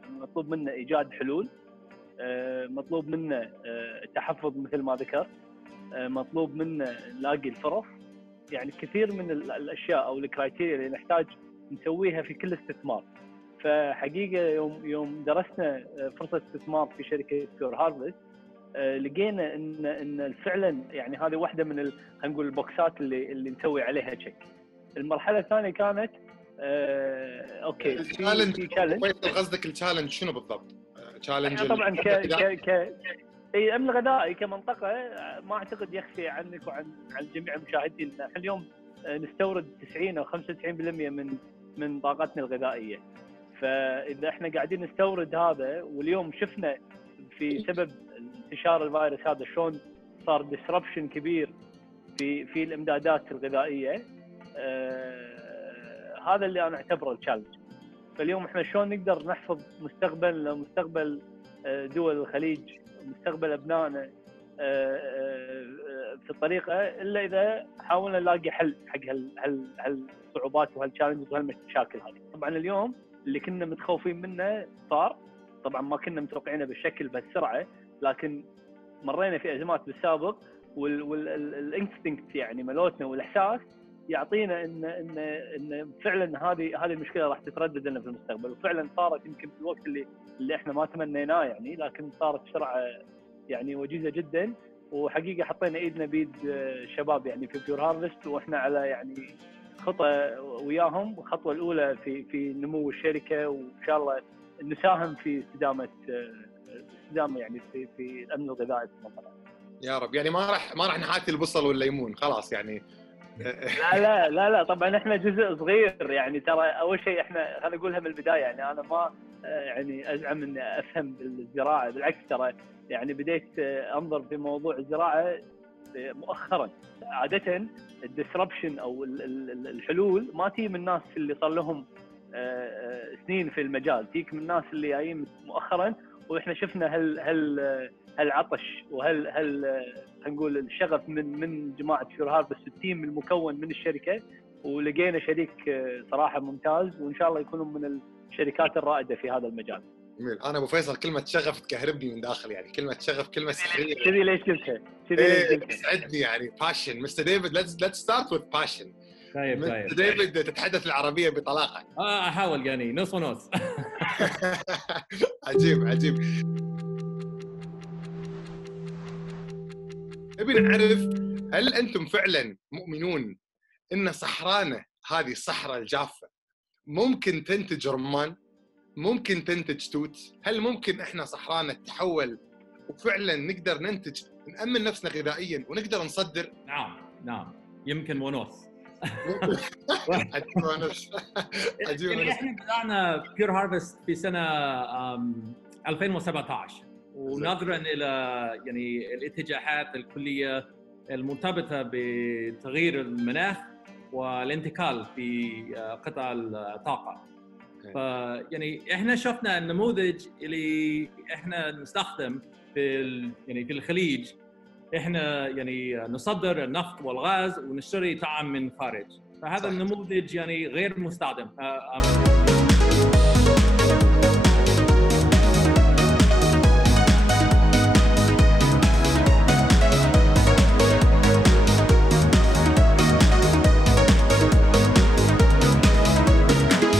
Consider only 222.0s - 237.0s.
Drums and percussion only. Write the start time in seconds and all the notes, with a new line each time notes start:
222.04 open hi-hat
222.15 closed hi-hat
222.26 kick, closed hi-hat
222.47 snare, open hi-hat
222.58 closed hi-hat
222.69 kick, snare, closed hi-hat
222.80 closed hi-hat
222.91 open hi-hat
223.02 closed hi-hat
223.13 kick, closed hi-hat, crash
223.35 kick, open hi-hat
223.46 closed hi-hat
223.57 kick, snare, closed hi-hat
223.68 closed hi-hat
223.79 open hi-hat
223.90 closed hi-hat
224.01 kick, closed hi-hat
224.23 open hi-hat
224.34 closed hi-hat
224.45 kick, snare, closed hi-hat
224.66 open hi-hat
224.77 closed hi-hat
224.88 kick, closed hi-hat
225.10 open hi-hat
225.21 closed hi-hat
225.32 kick, snare, closed hi-hat
225.43 open hi-hat
225.54 open hi-hat
225.65 closed hi-hat
225.76 kick, closed hi-hat
225.98 open hi-hat
226.09 closed hi-hat
226.20 kick, snare, closed hi-hat
226.42 open hi-hat
226.52 closed hi-hat
226.63 kick, closed hi-hat
226.85 kick, open hi-hat
226.96 closed hi-hat
227.07 kick, snare, closed hi-hat
227.18 closed hi-hat
227.29 open hi-hat
227.40 closed hi-hat
227.51 kick, closed hi-hat
227.73 open hi-hat
227.84 closed hi-hat
227.95 kick, snare, closed hi-hat
228.17 open hi-hat
228.28 closed hi-hat
228.39 kick, closed hi-hat
228.61 open hi-hat
228.72 closed hi-hat
228.83 kick, snare, closed hi-hat
228.94 open hi-hat
229.05 open hi-hat
229.16 closed hi-hat
229.26 kick, closed hi-hat
229.48 snare, open hi-hat
229.59 closed hi-hat
229.70 kick, snare, closed hi-hat
229.81 closed hi-hat
229.92 open hi-hat
230.03 closed hi-hat
230.14 kick, closed hi-hat
230.36 kick, open hi-hat
230.47 closed hi-hat
230.58 kick, snare, closed hi-hat
230.69 closed hi-hat
230.80 open hi-hat
230.91 closed hi-hat
231.01 kick, closed hi-hat
231.23 open hi-hat
231.34 closed hi-hat
231.45 kick, snare, closed hi-hat
231.67 open hi-hat
231.78 closed hi-hat
231.89 kick, closed hi-hat
232.11 open hi-hat
232.22 closed hi-hat
232.33 kick, snare, closed hi-hat
232.44 open hi-hat
232.55 open hi-hat
232.66 closed hi-hat
232.77 kick, closed hi-hat
232.99 open hi-hat
233.10 closed hi-hat
233.21 kick, snare, closed hi-hat
233.42 open hi-hat
233.53 closed hi-hat
233.64 kick, closed hi-hat
233.86 kick, open hi-hat
233.97 closed hi-hat
234.08 kick, snare, closed hi-hat
234.19 closed hi-hat
234.30 open hi-hat
234.41 closed hi-hat
234.52 kick, closed hi-hat
234.74 open hi-hat
234.85 closed hi-hat
234.96 kick, snare, closed hi-hat
235.18 open hi-hat
235.29 closed hi-hat
235.39 kick, closed hi-hat
235.50 closed hi-hat
235.61 open hi-hat
235.72 closed hi-hat
235.83 kick, snare, closed hi-hat
235.94 open hi-hat
236.05 open hi-hat
236.16 closed hi-hat
236.27 kick, closed hi-hat
236.49 snare, open hi-hat
236.60 closed hi-hat
236.71 snare, clap, closed hi-hat
236.82 closed hi-hat
236.93 open hi-hat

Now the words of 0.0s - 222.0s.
مطلوب منا إيجاد حلول آه، مطلوب منا التحفظ مثل ما ذكرت مطلوب منا نلاقي الفرص يعني كثير من الأشياء أو ال criteria اللي نحتاج نسويها في كل استثمار فحقيقة يوم يوم درسنا آه، فرصة استثمار في شركة Pure Harvest آه، لقينا ان إن فعلا يعني هذه واحدة من خلينا نقول البوكسات اللي اللي نسوي عليها check. المرحلة الثانية كانت آه okay ال challenge قصدك ال challenge شنو بالضبط؟ challenge طبعا ك ك ك إي الامن الغذائي كمنطقة ما أعتقد يخفي عنك وعن عن جميع المشاهدين. إحنا اليوم نستورد 90 أو 95% من من طاقتنا الغذائية. فإذا إحنا قاعدين نستورد هذا واليوم شفنا في سبب انتشار الفيروس هذا شلون صار disruption كبير في في الإمدادات الغذائية آه هذا اللي أنا أعتبره ال challenge فاليوم إحنا شلون نقدر نحفظ مستقبل مستقبل دول الخليج؟ مستقبل أبنائنا آه، آه، في الطريقة إلا إذا حاولنا نلاقي حل حق هالصعوبات وهال challenges وهالمشاكل هذه. طبعا اليوم اللي كنا متخوفين منه صار طبعا ما كنا متوقعينه بالشكل بهالسرعه لكن مرينا في أزمات بالسابق وال instinct يعني مالتنا والإحساس يعطينا ان ان إن فعلا هذه هذه المشكلة راح تتردد لنا في المستقبل. وفعلا صارت يمكن في الوقت اللي اللي إحنا ما تمنيناه يعني لكن صارت بسرعة يعني وجيزة جدا. وحقيقة حطينا إيدنا بيد شباب يعني في Pure Harvest وإحنا على يعني خطه وياهم. الخطوة الأولى في في نمو الشركة وإن شاء الله نساهم في استدامة استدامة يعني في في الأمن الغذائي في المنطقة. يا رب. يعني ما راح ما راح نحاتي البصل والليمون خلاص يعني. لا لا لا لا طبعا إحنا جزء صغير يعني ترى أول شيء إحنا خلينا نقولها من البداية يعني أنا ما آه، يعني أزعم إني أفهم بالزراعة بالعكس ترى يعني بديت آه، أنظر في موضوع الزراعة مؤخرا. عاده الديسربشن أو الحلول ما تيجي من الناس اللي صار لهم سنين في المجال tech من الناس اللي جايين مؤخرا وإحنا شفنا هل هل هالعطش وهل هل نقول الشغف من من جماعة Pure Harvest ال team المكون من الشركة ولقينا شريك صراحة ممتاز وإن شاء الله يكونوا من الشركات الرائدة في هذا المجال. جميل. أنا أبو فيصل كلمة شغف تكهربني من داخل يعني. كلمة شغف كلمة سحرية. كذي ليش قلتها؟ كذي ليش قلتها؟ تسعدني يعني. passion Mr. ديفيد let's let's start with passion طيب طيب. ديفيد تتحدث العربية بطلاقة. آه أحاول يعني. نص ونص. عجيب عجيب. نبي نعرف هل أنتم فعلا مؤمنون إن صحرانا هذه الصحراء الجافة ممكن تنتج رمان؟ ممكن تنتج توت؟ هل ممكن إحنا صحرانا تتحول وفعلا نقدر ننتج نأمن نفسنا غذائيا ونقدر نصدر؟ نعم نعم يمكن ونص عجيب ونص عجيب إحنا بدأنا بيور هارفست في سنة أم، 2017 ونظرا إلى يعني الاتجاهات الكلية المرتبطة بتغيير المناخ والانتقال في آه، قطاع الطاقة. فيعني إحنا شفنا النموذج اللي إحنا نستخدم في يعني في الخليج. إحنا يعني نصدر النفط والغاز ونشتري طعم من خارج. فهذا صح. النموذج يعني غير مستخدم آه،